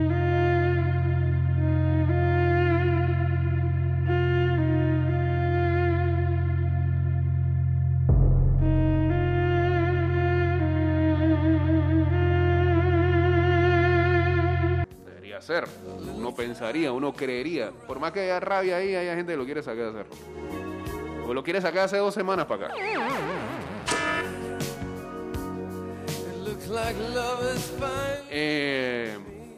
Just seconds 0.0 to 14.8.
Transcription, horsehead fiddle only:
0, 0, Header, 1, 2, 480
1, 0, Start_track
1, 0, Tempo, 500000
1, 14249, End_track
2, 0, Start_track
2, 0, Title_t, "Horsehead fiddle"
2, 0, Program_c, 0, 110
2, 0, Note_on_c, 0, 63, 92
2, 100, Note_on_c, 0, 65, 105
2, 114, Note_off_c, 0, 63, 0
2, 1053, Note_off_c, 0, 65, 0
2, 1525, Note_on_c, 0, 63, 88
2, 2004, Note_on_c, 0, 65, 105
2, 2018, Note_off_c, 0, 63, 0
2, 3437, Note_off_c, 0, 65, 0
2, 3906, Note_on_c, 0, 65, 96
2, 4397, Note_on_c, 0, 63, 85
2, 4411, Note_off_c, 0, 65, 0
2, 4882, Note_on_c, 0, 65, 85
2, 4896, Note_off_c, 0, 63, 0
2, 6323, Note_off_c, 0, 65, 0
2, 8257, Note_on_c, 0, 63, 91
2, 8737, Note_on_c, 0, 65, 95
2, 8752, Note_off_c, 0, 63, 0
2, 9696, Note_off_c, 0, 65, 0
2, 9702, Note_on_c, 0, 65, 101
2, 10171, Note_on_c, 0, 63, 101
2, 10185, Note_off_c, 0, 65, 0
2, 11618, Note_on_c, 0, 65, 111
2, 11632, Note_off_c, 0, 63, 0
2, 14249, Note_off_c, 0, 65, 0
2, 14249, End_track
0, 0, End_of_file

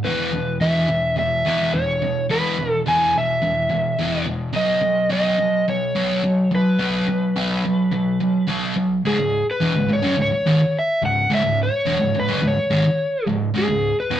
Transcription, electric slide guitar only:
0, 0, Header, 1, 2, 480
1, 0, Start_track
1, 0, Key_signature, 4, "minor"
1, 0, Tempo, 562852
1, 38, Time_signature, 4, 2, 24, 8
1, 12106, End_track
2, 0, Start_track
2, 0, Title_t, "Electric slide guitar"
2, 0, Program_c, 0, 29
2, 38, Note_on_c, 0, 71, 72
2, 484, Note_off_c, 0, 71, 0
2, 523, Note_on_c, 0, 76, 77
2, 1003, Note_off_c, 0, 76, 0
2, 1013, Note_on_c, 0, 76, 83
2, 1480, Note_on_c, 0, 73, 77
2, 1500, Note_off_c, 0, 76, 0
2, 1925, Note_off_c, 0, 73, 0
2, 1969, Note_on_c, 0, 71, 75
2, 2310, Note_off_c, 0, 71, 0
2, 2310, Note_on_c, 0, 69, 75
2, 2411, Note_off_c, 0, 69, 0
2, 2457, Note_on_c, 0, 80, 94
2, 2695, Note_off_c, 0, 80, 0
2, 2710, Note_on_c, 0, 76, 87
2, 3621, Note_off_c, 0, 76, 0
2, 3890, Note_on_c, 0, 75, 96
2, 4362, Note_off_c, 0, 75, 0
2, 4372, Note_on_c, 0, 75, 92
2, 4814, Note_off_c, 0, 75, 0
2, 4857, Note_on_c, 0, 73, 76
2, 5583, Note_off_c, 0, 73, 0
2, 5587, Note_on_c, 0, 71, 85
2, 7222, Note_off_c, 0, 71, 0
2, 7733, Note_on_c, 0, 68, 83
2, 8063, Note_off_c, 0, 68, 0
2, 8110, Note_on_c, 0, 71, 96
2, 8467, Note_off_c, 0, 71, 0
2, 8468, Note_on_c, 0, 73, 88
2, 8679, Note_off_c, 0, 73, 0
2, 8714, Note_on_c, 0, 73, 90
2, 9192, Note_off_c, 0, 73, 0
2, 9199, Note_on_c, 0, 76, 92
2, 9425, Note_off_c, 0, 76, 0
2, 9428, Note_on_c, 0, 78, 112
2, 9639, Note_off_c, 0, 78, 0
2, 9673, Note_on_c, 0, 76, 84
2, 9881, Note_off_c, 0, 76, 0
2, 9918, Note_on_c, 0, 73, 99
2, 10393, Note_off_c, 0, 73, 0
2, 10400, Note_on_c, 0, 71, 92
2, 10627, Note_off_c, 0, 71, 0
2, 10639, Note_on_c, 0, 73, 82
2, 11305, Note_off_c, 0, 73, 0
2, 11581, Note_on_c, 0, 68, 84
2, 11906, Note_off_c, 0, 68, 0
2, 11938, Note_on_c, 0, 71, 98
2, 12106, Note_off_c, 0, 71, 0
2, 12106, End_track
0, 0, End_of_file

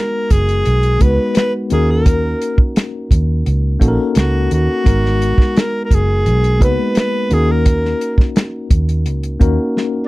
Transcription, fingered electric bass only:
0, 0, Header, 1, 3, 480
1, 0, Start_track
1, 0, Key_signature, 5, "minor"
1, 0, Tempo, 699464
1, 1415, Time_signature, 4, 2, 24, 8
1, 6915, End_track
2, 0, Start_track
2, 0, Title_t, "Fingered electric bass"
2, 0, Program_c, 0, 33
2, 214, Note_on_c, 0, 30, 69
2, 426, Note_off_c, 0, 30, 0
2, 459, Note_on_c, 0, 35, 74
2, 669, Note_off_c, 0, 35, 0
2, 697, Note_on_c, 0, 37, 77
2, 802, Note_off_c, 0, 37, 0
2, 1180, Note_on_c, 0, 39, 78
2, 1602, Note_off_c, 0, 39, 0
2, 2135, Note_on_c, 0, 39, 80
2, 2347, Note_off_c, 0, 39, 0
2, 2380, Note_on_c, 0, 37, 74
2, 2590, Note_off_c, 0, 37, 0
2, 2620, Note_on_c, 0, 34, 72
2, 2724, Note_off_c, 0, 34, 0
2, 2858, Note_on_c, 0, 37, 85
2, 3069, Note_off_c, 0, 37, 0
2, 3100, Note_on_c, 0, 39, 77
2, 3204, Note_off_c, 0, 39, 0
2, 3338, Note_on_c, 0, 32, 90
2, 3655, Note_off_c, 0, 32, 0
2, 4056, Note_on_c, 0, 30, 74
2, 4299, Note_on_c, 0, 35, 78
2, 4309, Note_off_c, 0, 30, 0
2, 4537, Note_off_c, 0, 35, 0
2, 4537, Note_on_c, 0, 37, 76
2, 4642, Note_off_c, 0, 37, 0
2, 5020, Note_on_c, 0, 39, 86
2, 5442, Note_off_c, 0, 39, 0
2, 5977, Note_on_c, 0, 39, 73
2, 6221, Note_off_c, 0, 39, 0
2, 6221, Note_on_c, 0, 37, 79
2, 6430, Note_off_c, 0, 37, 0
2, 6459, Note_on_c, 0, 39, 75
2, 6563, Note_off_c, 0, 39, 0
2, 6915, End_track
3, 0, Start_track
3, 0, Title_t, "Muted fingered electric bass strokes"
3, 1772, Note_on_c, 9, 29, 40
3, 1841, Note_off_c, 9, 29, 0
3, 3692, Note_on_c, 9, 29, 39
3, 3761, Note_off_c, 9, 29, 0
3, 5614, Note_on_c, 9, 29, 41
3, 5683, Note_off_c, 9, 29, 0
3, 6915, End_track
0, 0, End_of_file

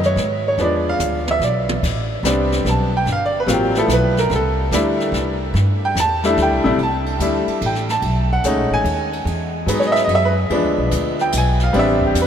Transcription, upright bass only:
0, 0, Header, 1, 3, 480
1, 0, Start_track
1, 0, Key_signature, 0, "major"
1, 0, Tempo, 413223
1, 684, Time_signature, 3, 2, 24, 8
1, 14241, End_track
2, 0, Start_track
2, 0, Title_t, "Upright bass"
2, 0, Program_c, 0, 32
2, 0, Note_on_c, 0, 42, 86
2, 178, Note_off_c, 0, 42, 0
2, 185, Note_on_c, 0, 44, 85
2, 660, Note_off_c, 0, 44, 0
2, 670, Note_on_c, 0, 40, 82
2, 1143, Note_off_c, 0, 40, 0
2, 1152, Note_on_c, 0, 38, 74
2, 1615, Note_off_c, 0, 38, 0
2, 1622, Note_on_c, 0, 35, 80
2, 2098, Note_off_c, 0, 35, 0
2, 2128, Note_on_c, 0, 33, 84
2, 2583, Note_off_c, 0, 33, 0
2, 2590, Note_on_c, 0, 36, 82
2, 3062, Note_off_c, 0, 36, 0
2, 3075, Note_on_c, 0, 35, 87
2, 3545, Note_off_c, 0, 35, 0
2, 3552, Note_on_c, 0, 31, 86
2, 4019, Note_off_c, 0, 31, 0
2, 4026, Note_on_c, 0, 33, 81
2, 4500, Note_off_c, 0, 33, 0
2, 4507, Note_on_c, 0, 35, 89
2, 4980, Note_off_c, 0, 35, 0
2, 4993, Note_on_c, 0, 36, 96
2, 5462, Note_off_c, 0, 36, 0
2, 5475, Note_on_c, 0, 38, 85
2, 5938, Note_off_c, 0, 38, 0
2, 5945, Note_on_c, 0, 36, 89
2, 6418, Note_off_c, 0, 36, 0
2, 6432, Note_on_c, 0, 43, 95
2, 6902, Note_off_c, 0, 43, 0
2, 6916, Note_on_c, 0, 40, 85
2, 7384, Note_off_c, 0, 40, 0
2, 7400, Note_on_c, 0, 38, 84
2, 7562, Note_off_c, 0, 38, 0
2, 7562, Note_on_c, 0, 36, 55
2, 7715, Note_off_c, 0, 36, 0
2, 7722, Note_on_c, 0, 33, 71
2, 7870, Note_off_c, 0, 33, 0
2, 7881, Note_on_c, 0, 36, 78
2, 8347, Note_off_c, 0, 36, 0
2, 8353, Note_on_c, 0, 38, 77
2, 8654, Note_off_c, 0, 38, 0
2, 8843, Note_on_c, 0, 33, 87
2, 9308, Note_off_c, 0, 33, 0
2, 9317, Note_on_c, 0, 35, 92
2, 9785, Note_off_c, 0, 35, 0
2, 9800, Note_on_c, 0, 37, 83
2, 9951, Note_off_c, 0, 37, 0
2, 9951, Note_on_c, 0, 35, 54
2, 10104, Note_off_c, 0, 35, 0
2, 10111, Note_on_c, 0, 33, 63
2, 10265, Note_off_c, 0, 33, 0
2, 10271, Note_on_c, 0, 39, 89
2, 10742, Note_off_c, 0, 39, 0
2, 10747, Note_on_c, 0, 40, 84
2, 11220, Note_off_c, 0, 40, 0
2, 11229, Note_on_c, 0, 44, 70
2, 11697, Note_off_c, 0, 44, 0
2, 11704, Note_on_c, 0, 42, 92
2, 12179, Note_off_c, 0, 42, 0
2, 12195, Note_on_c, 0, 40, 85
2, 12352, Note_off_c, 0, 40, 0
2, 12352, Note_on_c, 0, 38, 58
2, 12513, Note_off_c, 0, 38, 0
2, 12520, Note_on_c, 0, 35, 67
2, 12670, Note_off_c, 0, 35, 0
2, 12679, Note_on_c, 0, 38, 82
2, 13146, Note_off_c, 0, 38, 0
2, 13165, Note_on_c, 0, 35, 89
2, 13630, Note_off_c, 0, 35, 0
2, 13638, Note_on_c, 0, 33, 86
2, 14099, Note_off_c, 0, 33, 0
2, 14106, Note_on_c, 0, 40, 82
2, 14241, Note_off_c, 0, 40, 0
2, 14241, End_track
3, 0, Start_track
3, 0, Title_t, "Muted upright bass strokes"
3, 8684, Note_on_c, 9, 29, 36
3, 8800, Note_off_c, 9, 29, 0
3, 14241, End_track
0, 0, End_of_file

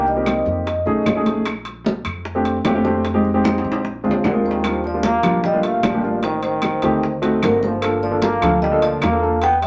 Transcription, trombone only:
0, 0, Header, 1, 2, 480
1, 0, Start_track
1, 0, Key_signature, -2, "major"
1, 0, Tempo, 398142
1, 1753, Time_signature, 4, 2, 24, 8
1, 11649, End_track
2, 0, Start_track
2, 0, Title_t, "Trombone"
2, 0, Program_c, 0, 57
2, 96, Note_on_c, 0, 55, 67
2, 756, Note_off_c, 0, 55, 0
2, 5133, Note_on_c, 0, 50, 64
2, 5236, Note_off_c, 0, 50, 0
2, 5370, Note_on_c, 0, 51, 62
2, 5808, Note_off_c, 0, 51, 0
2, 5849, Note_on_c, 0, 53, 66
2, 6065, Note_off_c, 0, 53, 0
2, 6092, Note_on_c, 0, 58, 79
2, 6529, Note_off_c, 0, 58, 0
2, 6561, Note_on_c, 0, 55, 76
2, 6780, Note_off_c, 0, 55, 0
2, 6806, Note_on_c, 0, 57, 67
2, 7023, Note_off_c, 0, 57, 0
2, 7048, Note_on_c, 0, 53, 73
2, 7487, Note_off_c, 0, 53, 0
2, 7512, Note_on_c, 0, 51, 77
2, 7735, Note_off_c, 0, 51, 0
2, 7759, Note_on_c, 0, 51, 79
2, 8667, Note_off_c, 0, 51, 0
2, 8954, Note_on_c, 0, 50, 72
2, 9176, Note_off_c, 0, 50, 0
2, 9208, Note_on_c, 0, 53, 74
2, 9647, Note_off_c, 0, 53, 0
2, 9672, Note_on_c, 0, 53, 79
2, 9895, Note_off_c, 0, 53, 0
2, 9914, Note_on_c, 0, 58, 86
2, 10359, Note_off_c, 0, 58, 0
2, 10390, Note_on_c, 0, 55, 74
2, 10614, Note_off_c, 0, 55, 0
2, 10642, Note_on_c, 0, 53, 81
2, 10861, Note_off_c, 0, 53, 0
2, 10877, Note_on_c, 0, 58, 85
2, 11321, Note_off_c, 0, 58, 0
2, 11361, Note_on_c, 0, 59, 86
2, 11580, Note_off_c, 0, 59, 0
2, 11593, Note_on_c, 0, 55, 86
2, 11649, Note_off_c, 0, 55, 0
2, 11649, End_track
0, 0, End_of_file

